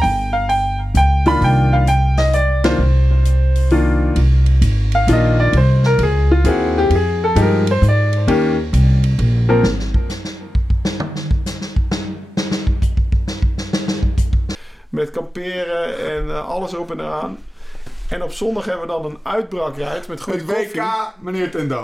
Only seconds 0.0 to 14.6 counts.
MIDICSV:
0, 0, Header, 1, 4, 480
1, 0, Start_track
1, 0, Key_signature, -3, "minor"
1, 0, Tempo, 458015
1, 39, Time_signature, 3, 2, 24, 8
1, 8199, Tempo, 453858
1, 15314, End_track
2, 0, Start_track
2, 0, Title_t, "Upright piano"
2, 0, Program_c, 0, 0
2, 17, Note_on_c, 0, 79, 89
2, 344, Note_on_c, 0, 77, 72
2, 355, Note_off_c, 0, 79, 0
2, 502, Note_off_c, 0, 77, 0
2, 514, Note_on_c, 0, 79, 75
2, 812, Note_off_c, 0, 79, 0
2, 1019, Note_on_c, 0, 79, 92
2, 1318, Note_on_c, 0, 51, 62
2, 1321, Note_on_c, 0, 58, 58
2, 1324, Note_on_c, 0, 62, 55
2, 1326, Note_on_c, 0, 65, 67
2, 1336, Note_off_c, 0, 79, 0
2, 1338, Note_on_c, 0, 83, 99
2, 1495, Note_off_c, 0, 83, 0
2, 1512, Note_on_c, 0, 79, 95
2, 1811, Note_on_c, 0, 77, 79
2, 1823, Note_off_c, 0, 79, 0
2, 1929, Note_off_c, 0, 51, 0
2, 1930, Note_off_c, 0, 58, 0
2, 1932, Note_off_c, 0, 62, 0
2, 1933, Note_off_c, 0, 65, 0
2, 1957, Note_off_c, 0, 77, 0
2, 1972, Note_on_c, 0, 79, 94
2, 2262, Note_off_c, 0, 79, 0
2, 2284, Note_on_c, 0, 75, 80
2, 2449, Note_off_c, 0, 75, 0
2, 2451, Note_on_c, 0, 74, 78
2, 2742, Note_off_c, 0, 74, 0
2, 2767, Note_on_c, 0, 51, 67
2, 2767, Note_on_c, 0, 58, 60
2, 2770, Note_on_c, 0, 62, 62
2, 2773, Note_on_c, 0, 72, 84
2, 2774, Note_on_c, 0, 65, 74
2, 2910, Note_off_c, 0, 51, 0
2, 2910, Note_off_c, 0, 58, 0
2, 2911, Note_off_c, 0, 62, 0
2, 2913, Note_off_c, 0, 65, 0
2, 3848, Note_off_c, 0, 72, 0
2, 3891, Note_on_c, 0, 51, 64
2, 3896, Note_on_c, 0, 58, 55
2, 3896, Note_on_c, 0, 65, 68
2, 3897, Note_on_c, 0, 62, 57
2, 4368, Note_off_c, 0, 51, 0
2, 4370, Note_off_c, 0, 58, 0
2, 4370, Note_off_c, 0, 65, 0
2, 4371, Note_off_c, 0, 62, 0
2, 5186, Note_on_c, 0, 77, 88
2, 5325, Note_on_c, 0, 51, 54
2, 5328, Note_on_c, 0, 58, 56
2, 5331, Note_on_c, 0, 62, 57
2, 5332, Note_off_c, 0, 77, 0
2, 5335, Note_on_c, 0, 65, 67
2, 5372, Note_on_c, 0, 75, 81
2, 5656, Note_off_c, 0, 75, 0
2, 5657, Note_on_c, 0, 74, 86
2, 5804, Note_off_c, 0, 51, 0
2, 5806, Note_off_c, 0, 58, 0
2, 5807, Note_off_c, 0, 62, 0
2, 5807, Note_off_c, 0, 74, 0
2, 5809, Note_off_c, 0, 65, 0
2, 5838, Note_on_c, 0, 72, 68
2, 6129, Note_off_c, 0, 72, 0
2, 6139, Note_on_c, 0, 70, 80
2, 6288, Note_off_c, 0, 70, 0
2, 6319, Note_on_c, 0, 68, 73
2, 6609, Note_off_c, 0, 68, 0
2, 6618, Note_on_c, 0, 65, 86
2, 6759, Note_on_c, 0, 64, 68
2, 6767, Note_off_c, 0, 65, 0
2, 6767, Note_on_c, 0, 58, 64
2, 6767, Note_on_c, 0, 60, 59
2, 6769, Note_on_c, 0, 68, 71
2, 6798, Note_on_c, 0, 66, 71
2, 7088, Note_off_c, 0, 66, 0
2, 7105, Note_on_c, 0, 67, 91
2, 7222, Note_off_c, 0, 67, 0
2, 7238, Note_on_c, 0, 67, 51
2, 7240, Note_off_c, 0, 64, 0
2, 7244, Note_off_c, 0, 58, 0
2, 7244, Note_off_c, 0, 60, 0
2, 7245, Note_off_c, 0, 68, 0
2, 7269, Note_off_c, 0, 67, 0
2, 7287, Note_on_c, 0, 68, 68
2, 7572, Note_off_c, 0, 68, 0
2, 7585, Note_on_c, 0, 69, 85
2, 7713, Note_on_c, 0, 53, 64
2, 7713, Note_on_c, 0, 56, 61
2, 7718, Note_on_c, 0, 67, 74
2, 7719, Note_on_c, 0, 63, 60
2, 7730, Note_off_c, 0, 69, 0
2, 7777, Note_on_c, 0, 70, 73
2, 8001, Note_off_c, 0, 53, 0
2, 8002, Note_off_c, 0, 56, 0
2, 8004, Note_off_c, 0, 67, 0
2, 8005, Note_off_c, 0, 63, 0
2, 8056, Note_off_c, 0, 70, 0
2, 8080, Note_on_c, 0, 72, 79
2, 8217, Note_off_c, 0, 72, 0
2, 8264, Note_on_c, 0, 74, 75
2, 8676, Note_on_c, 0, 51, 69
2, 8677, Note_on_c, 0, 58, 64
2, 8678, Note_on_c, 0, 61, 66
2, 8681, Note_on_c, 0, 67, 78
2, 8683, Note_off_c, 0, 74, 0
2, 8965, Note_off_c, 0, 51, 0
2, 8966, Note_off_c, 0, 58, 0
2, 8967, Note_off_c, 0, 61, 0
2, 8968, Note_off_c, 0, 67, 0
2, 9959, Note_on_c, 0, 53, 65
2, 9960, Note_on_c, 0, 58, 60
2, 9962, Note_on_c, 0, 60, 59
2, 9966, Note_on_c, 0, 70, 73
2, 10108, Note_off_c, 0, 53, 0
2, 10109, Note_off_c, 0, 58, 0
2, 10110, Note_off_c, 0, 60, 0
2, 10112, Note_off_c, 0, 70, 0
2, 15314, End_track
3, 0, Start_track
3, 0, Title_t, "Upright bass"
3, 0, Program_c, 1, 32
3, 35, Note_on_c, 1, 31, 71
3, 956, Note_off_c, 1, 31, 0
3, 990, Note_on_c, 1, 37, 74
3, 1442, Note_off_c, 1, 37, 0
3, 1477, Note_on_c, 1, 36, 73
3, 2878, Note_off_c, 1, 36, 0
3, 2920, Note_on_c, 1, 36, 71
3, 4321, Note_off_c, 1, 36, 0
3, 4356, Note_on_c, 1, 36, 66
3, 4826, Note_off_c, 1, 36, 0
3, 4836, Note_on_c, 1, 32, 81
3, 5305, Note_off_c, 1, 32, 0
3, 5314, Note_on_c, 1, 34, 84
3, 5784, Note_off_c, 1, 34, 0
3, 5792, Note_on_c, 1, 36, 75
3, 6263, Note_off_c, 1, 36, 0
3, 6270, Note_on_c, 1, 37, 88
3, 6741, Note_off_c, 1, 37, 0
3, 6752, Note_on_c, 1, 39, 95
3, 7222, Note_off_c, 1, 39, 0
3, 7228, Note_on_c, 1, 41, 73
3, 7699, Note_off_c, 1, 41, 0
3, 7708, Note_on_c, 1, 43, 87
3, 8178, Note_off_c, 1, 43, 0
3, 8193, Note_on_c, 1, 44, 90
3, 8664, Note_off_c, 1, 44, 0
3, 8674, Note_on_c, 1, 39, 71
3, 9145, Note_off_c, 1, 39, 0
3, 9157, Note_on_c, 1, 36, 92
3, 9627, Note_off_c, 1, 36, 0
3, 9639, Note_on_c, 1, 34, 90
3, 10103, Note_off_c, 1, 34, 0
3, 10110, Note_on_c, 1, 32, 76
3, 10426, Note_off_c, 1, 32, 0
3, 15314, End_track
4, 0, Start_track
4, 0, Title_t, "Drums"
4, 37, Note_on_c, 9, 36, 30
4, 38, Note_on_c, 9, 46, 42
4, 142, Note_off_c, 9, 36, 0
4, 143, Note_off_c, 9, 46, 0
4, 518, Note_on_c, 9, 46, 39
4, 622, Note_off_c, 9, 46, 0
4, 994, Note_on_c, 9, 42, 51
4, 1098, Note_off_c, 9, 42, 0
4, 1316, Note_on_c, 9, 46, 37
4, 1421, Note_off_c, 9, 46, 0
4, 1482, Note_on_c, 9, 36, 31
4, 1486, Note_on_c, 9, 46, 41
4, 1587, Note_off_c, 9, 36, 0
4, 1590, Note_off_c, 9, 46, 0
4, 1962, Note_on_c, 9, 42, 47
4, 2067, Note_off_c, 9, 42, 0
4, 2279, Note_on_c, 9, 38, 55
4, 2279, Note_on_c, 9, 46, 35
4, 2383, Note_off_c, 9, 38, 0
4, 2383, Note_off_c, 9, 46, 0
4, 2445, Note_on_c, 9, 42, 47
4, 2550, Note_off_c, 9, 42, 0
4, 2768, Note_on_c, 9, 38, 73
4, 2768, Note_on_c, 9, 51, 66
4, 2873, Note_off_c, 9, 38, 0
4, 2873, Note_off_c, 9, 51, 0
4, 3409, Note_on_c, 9, 42, 50
4, 3514, Note_off_c, 9, 42, 0
4, 3726, Note_on_c, 9, 46, 39
4, 3831, Note_off_c, 9, 46, 0
4, 3882, Note_on_c, 9, 46, 40
4, 3987, Note_off_c, 9, 46, 0
4, 4358, Note_on_c, 9, 51, 57
4, 4359, Note_on_c, 9, 36, 20
4, 4463, Note_off_c, 9, 51, 0
4, 4464, Note_off_c, 9, 36, 0
4, 4675, Note_on_c, 9, 51, 43
4, 4780, Note_off_c, 9, 51, 0
4, 4840, Note_on_c, 9, 36, 19
4, 4840, Note_on_c, 9, 44, 51
4, 4840, Note_on_c, 9, 51, 62
4, 4945, Note_off_c, 9, 36, 0
4, 4945, Note_off_c, 9, 44, 0
4, 4945, Note_off_c, 9, 51, 0
4, 5154, Note_on_c, 9, 51, 44
4, 5259, Note_off_c, 9, 51, 0
4, 5319, Note_on_c, 9, 36, 18
4, 5323, Note_on_c, 9, 44, 57
4, 5323, Note_on_c, 9, 51, 67
4, 5424, Note_off_c, 9, 36, 0
4, 5428, Note_off_c, 9, 44, 0
4, 5428, Note_off_c, 9, 51, 0
4, 5797, Note_on_c, 9, 36, 24
4, 5798, Note_on_c, 9, 51, 56
4, 5902, Note_off_c, 9, 36, 0
4, 5903, Note_off_c, 9, 51, 0
4, 6113, Note_on_c, 9, 38, 37
4, 6218, Note_off_c, 9, 38, 0
4, 6274, Note_on_c, 9, 36, 18
4, 6274, Note_on_c, 9, 51, 55
4, 6379, Note_off_c, 9, 36, 0
4, 6379, Note_off_c, 9, 51, 0
4, 6756, Note_on_c, 9, 36, 21
4, 6756, Note_on_c, 9, 44, 61
4, 6756, Note_on_c, 9, 51, 64
4, 6861, Note_off_c, 9, 36, 0
4, 6861, Note_off_c, 9, 44, 0
4, 6861, Note_off_c, 9, 51, 0
4, 7236, Note_on_c, 9, 36, 22
4, 7237, Note_on_c, 9, 51, 62
4, 7340, Note_off_c, 9, 36, 0
4, 7341, Note_off_c, 9, 51, 0
4, 7716, Note_on_c, 9, 36, 20
4, 7716, Note_on_c, 9, 44, 50
4, 7716, Note_on_c, 9, 51, 66
4, 7821, Note_off_c, 9, 36, 0
4, 7821, Note_off_c, 9, 44, 0
4, 7821, Note_off_c, 9, 51, 0
4, 8039, Note_on_c, 9, 51, 67
4, 8144, Note_off_c, 9, 51, 0
4, 8195, Note_on_c, 9, 36, 17
4, 8200, Note_on_c, 9, 44, 59
4, 8301, Note_off_c, 9, 36, 0
4, 8306, Note_off_c, 9, 44, 0
4, 8520, Note_on_c, 9, 51, 46
4, 8626, Note_off_c, 9, 51, 0
4, 8677, Note_on_c, 9, 36, 22
4, 8684, Note_on_c, 9, 51, 62
4, 8783, Note_off_c, 9, 36, 0
4, 8789, Note_off_c, 9, 51, 0
4, 9160, Note_on_c, 9, 36, 20
4, 9165, Note_on_c, 9, 44, 57
4, 9165, Note_on_c, 9, 51, 64
4, 9266, Note_off_c, 9, 36, 0
4, 9271, Note_off_c, 9, 44, 0
4, 9271, Note_off_c, 9, 51, 0
4, 9482, Note_on_c, 9, 51, 46
4, 9588, Note_off_c, 9, 51, 0
4, 9641, Note_on_c, 9, 36, 18
4, 9642, Note_on_c, 9, 51, 55
4, 9747, Note_off_c, 9, 36, 0
4, 9747, Note_off_c, 9, 51, 0
4, 10120, Note_on_c, 9, 38, 87
4, 10225, Note_off_c, 9, 38, 0
4, 10284, Note_on_c, 9, 38, 35
4, 10389, Note_off_c, 9, 38, 0
4, 10441, Note_on_c, 9, 36, 79
4, 10547, Note_off_c, 9, 36, 0
4, 10602, Note_on_c, 9, 38, 39
4, 10602, Note_on_c, 9, 44, 51
4, 10707, Note_off_c, 9, 38, 0
4, 10707, Note_off_c, 9, 44, 0
4, 10760, Note_on_c, 9, 38, 40
4, 10866, Note_off_c, 9, 38, 0
4, 11082, Note_on_c, 9, 36, 72
4, 11188, Note_off_c, 9, 36, 0
4, 11243, Note_on_c, 9, 36, 74
4, 11349, Note_off_c, 9, 36, 0
4, 11400, Note_on_c, 9, 38, 94
4, 11505, Note_off_c, 9, 38, 0
4, 11558, Note_on_c, 9, 47, 92
4, 11664, Note_off_c, 9, 47, 0
4, 11722, Note_on_c, 9, 38, 41
4, 11828, Note_off_c, 9, 38, 0
4, 11884, Note_on_c, 9, 36, 83
4, 11990, Note_off_c, 9, 36, 0
4, 12046, Note_on_c, 9, 38, 47
4, 12046, Note_on_c, 9, 44, 57
4, 12152, Note_off_c, 9, 38, 0
4, 12152, Note_off_c, 9, 44, 0
4, 12207, Note_on_c, 9, 38, 40
4, 12313, Note_off_c, 9, 38, 0
4, 12366, Note_on_c, 9, 36, 74
4, 12472, Note_off_c, 9, 36, 0
4, 12526, Note_on_c, 9, 38, 89
4, 12632, Note_off_c, 9, 38, 0
4, 13008, Note_on_c, 9, 38, 95
4, 13114, Note_off_c, 9, 38, 0
4, 13158, Note_on_c, 9, 38, 100
4, 13264, Note_off_c, 9, 38, 0
4, 13324, Note_on_c, 9, 36, 78
4, 13429, Note_off_c, 9, 36, 0
4, 13483, Note_on_c, 9, 44, 60
4, 13484, Note_on_c, 9, 36, 77
4, 13589, Note_off_c, 9, 44, 0
4, 13590, Note_off_c, 9, 36, 0
4, 13645, Note_on_c, 9, 36, 79
4, 13751, Note_off_c, 9, 36, 0
4, 13805, Note_on_c, 9, 36, 77
4, 13910, Note_off_c, 9, 36, 0
4, 13964, Note_on_c, 9, 38, 49
4, 14070, Note_off_c, 9, 38, 0
4, 14123, Note_on_c, 9, 36, 77
4, 14229, Note_off_c, 9, 36, 0
4, 14285, Note_on_c, 9, 38, 39
4, 14390, Note_off_c, 9, 38, 0
4, 14448, Note_on_c, 9, 38, 104
4, 14554, Note_off_c, 9, 38, 0
4, 14604, Note_on_c, 9, 38, 94
4, 14710, Note_off_c, 9, 38, 0
4, 14759, Note_on_c, 9, 36, 76
4, 14865, Note_off_c, 9, 36, 0
4, 14918, Note_on_c, 9, 44, 58
4, 14919, Note_on_c, 9, 36, 79
4, 15024, Note_off_c, 9, 36, 0
4, 15024, Note_off_c, 9, 44, 0
4, 15079, Note_on_c, 9, 36, 81
4, 15185, Note_off_c, 9, 36, 0
4, 15248, Note_on_c, 9, 38, 42
4, 15314, Note_off_c, 9, 38, 0
4, 15314, End_track
0, 0, End_of_file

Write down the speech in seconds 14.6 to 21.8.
Met kamperen en eh, alles erop en eraan. En op zondag hebben we dan een uitbraakrijd met goede Het. WK, meneer Ten Dam.